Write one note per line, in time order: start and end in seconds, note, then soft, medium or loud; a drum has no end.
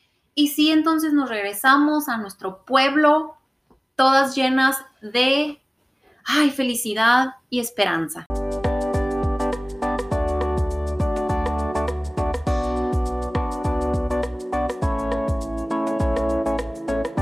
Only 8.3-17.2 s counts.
8.30 8.61 G1 loud
8.30 10.09 D3 medium
8.30 10.09 G3 medium
8.30 8.58 B3 loud
8.30 10.09 B3 medium
8.30 8.58 D4 medium
8.30 8.58 G4 medium
8.30 10.09 G4 medium
8.30 8.58 D5 loud
8.35 shaker medium
8.52 shaker medium
8.64 8.92 B3 medium
8.64 8.92 D4 medium
8.64 8.92 G4 medium
8.64 8.92 D5 medium
8.64 kick loud
8.64 cross-stick loud
8.64 shaker medium
8.81 shaker medium
8.94 9.30 G1 loud
8.94 9.36 B3 medium
8.94 9.36 D4 medium
8.94 9.36 G4 medium
8.94 9.36 D5 loud
8.94 kick loud
8.94 shaker medium
9.11 shaker medium
9.23 kick loud
9.23 shaker medium
9.39 9.73 G1 medium
9.39 9.50 B3 medium
9.39 9.50 D4 medium
9.39 9.50 G4 medium
9.39 9.51 D5 medium
9.39 shaker medium
9.53 cross-stick medium
9.53 shaker medium
9.69 shaker medium
9.82 10.05 G1 loud
9.82 9.96 B3 medium
9.82 9.96 D4 medium
9.82 9.96 G4 medium
9.82 9.96 D5 medium
9.82 shaker medium
9.99 cross-stick medium
9.99 shaker medium
10.11 10.96 D2 loud
10.11 12.30 D3 medium
10.11 12.30 F#3 medium
10.11 10.94 A3 loud
10.11 12.30 A3 medium
10.11 10.94 D4 medium
10.11 12.30 F#4 loud
10.11 10.94 F#4 medium
10.11 10.94 D5 loud
10.11 kick loud
10.11 shaker medium
10.28 shaker medium
10.41 cross-stick medium
10.41 shaker soft
10.58 kick medium
10.58 shaker medium
10.71 shaker medium
10.87 shaker medium
11.00 11.27 A3 medium
11.00 11.27 D4 medium
11.00 11.27 F#4 medium
11.00 11.27 D5 medium
11.00 kick loud
11.00 shaker medium
11.16 high timbale medium
11.16 shaker medium
11.29 11.66 D2 loud
11.29 11.71 A3 loud
11.29 11.71 D4 medium
11.29 11.71 F#4 medium
11.29 11.71 D5 loud
11.29 kick medium
11.29 shaker medium
11.46 cross-stick medium
11.46 shaker medium
11.59 shaker medium
11.75 12.09 D2 medium
11.75 11.86 A3 medium
11.75 11.86 D4 medium
11.75 11.86 F#4 medium
11.75 11.86 D5 medium
11.75 shaker medium
11.88 cross-stick medium
11.88 shaker medium
12.05 shaker medium
12.17 12.41 D2 medium
12.17 12.31 A3 medium
12.17 12.31 D4 medium
12.17 12.31 F#4 medium
12.17 12.31 D5 medium
12.17 kick medium
12.17 high timbale medium
12.17 shaker medium
12.34 cross-stick medium
12.34 shaker medium
12.47 12.83 B1 loud
12.47 14.80 F#3 medium
12.47 13.29 B3 medium
12.47 14.80 B3 medium
12.47 13.29 D4 medium
12.47 14.80 D4 medium
12.47 14.80 F#4 medium
12.47 13.29 F#4 medium
12.47 13.29 D5 loud
12.47 kick loud
12.47 crash medium
12.47 shaker medium
12.63 shaker medium
12.76 shaker soft
12.93 13.26 B1 loud
12.93 kick medium
12.93 shaker medium
13.06 shaker medium
13.22 shaker medium
13.35 13.62 B3 medium
13.35 13.63 D4 medium
13.35 13.63 F#4 medium
13.35 13.63 D5 medium
13.35 kick loud
13.35 cross-stick loud
13.35 shaker medium
13.51 shaker medium
13.64 14.12 C#2 medium
13.64 14.06 B3 loud
13.64 14.07 D4 medium
13.64 14.07 F#4 medium
13.64 14.07 D5 loud
13.64 kick loud
13.64 shaker medium
13.81 shaker medium
13.94 kick medium
13.94 shaker medium
14.10 14.34 B1 medium
14.10 14.21 B3 medium
14.10 14.21 D4 medium
14.10 14.21 F#4 medium
14.10 14.21 D5 medium
14.10 shaker medium
14.23 cross-stick medium
14.23 shaker medium
14.40 shaker medium
14.52 14.66 B1 medium
14.52 14.66 B3 medium
14.52 14.66 D4 medium
14.52 14.66 F#4 medium
14.52 14.66 D5 medium
14.52 shaker medium
14.69 cross-stick medium
14.69 shaker medium
14.82 15.18 A1 loud
14.82 17.15 C#3 medium
14.82 17.15 E3 medium
14.82 15.64 A3 loud
14.82 17.15 A3 medium
14.82 15.64 C#4 medium
14.82 15.64 E4 medium
14.82 17.15 E4 loud
14.82 15.64 C#5 loud
14.82 kick loud
14.82 shaker medium
14.99 shaker medium
15.12 cross-stick medium
15.12 shaker soft
15.28 15.62 A1 medium
15.28 kick medium
15.28 shaker medium
15.41 shaker medium
15.58 shaker medium
15.70 15.98 A3 medium
15.70 15.98 C#4 medium
15.70 15.98 E4 medium
15.70 15.98 C#5 medium
15.70 shaker medium
15.87 high timbale medium
15.87 shaker medium
16.00 16.36 B1 loud
16.00 16.42 A3 medium
16.00 16.42 C#4 medium
16.00 16.42 E4 medium
16.00 16.42 C#5 loud
16.00 kick medium
16.00 shaker medium
16.16 cross-stick medium
16.16 shaker medium
16.29 shaker medium
16.46 16.69 A1 medium
16.46 16.56 A3 medium
16.46 16.56 C#4 medium
16.46 16.57 E4 medium
16.46 16.57 C#5 medium
16.46 shaker medium
16.59 cross-stick loud
16.59 shaker medium
16.75 shaker medium
16.88 17.01 A1 medium
16.88 17.02 A3 medium
16.88 17.02 C#4 medium
16.88 17.02 E4 medium
16.88 17.02 C#5 medium
16.88 high timbale medium
16.88 shaker medium
17.05 cross-stick medium
17.05 shaker medium
17.17 17.22 G1 loud
17.17 17.22 D3 medium
17.17 17.22 G3 medium
17.17 17.22 B3 loud
17.17 17.22 B3 medium
17.17 17.22 D4 medium
17.17 17.22 G4 medium
17.17 17.22 D5 loud
17.17 kick loud
17.17 shaker medium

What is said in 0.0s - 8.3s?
Y sí, entonces nos regresamos a nuestro pueblo, todas llenas de, ay, felicidad y esperanza.